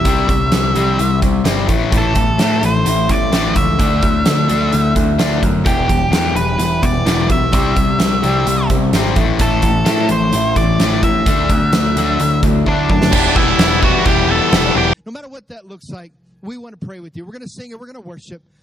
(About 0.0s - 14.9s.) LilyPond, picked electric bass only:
\new Staff \with { instrumentName = "Picked electric bass" } { \clef bass \time 4/4 \key e \minor \tempo 4 = 128 c,8 c,8 c,8 c,8 c,8 c,8 g,,8 a,,8 | a,,8 a,,8 a,8 a,,8 a,,8 a,,8 a,,8 cis,8 | d,8 d,8 d,8 d,8 d,8 d,8 d,8 fis,8 | e,,8 e,,8 e,8 e,,8 e,,8 e,,8 e,,8 b,,8 |
c,8 c,8 c,8 c,8 c,8 c,8 gis,,8 a,,8 | a,,8 a,,8 a,8 a,,8 a,,8 a,,8 a,,8 a,8 | d,8 d,8 d,8 d,8 d,8 d,8 d,8 fis,8 | e,,8 e,,8 e,,4 e,,4 e,,8 e,,8 | }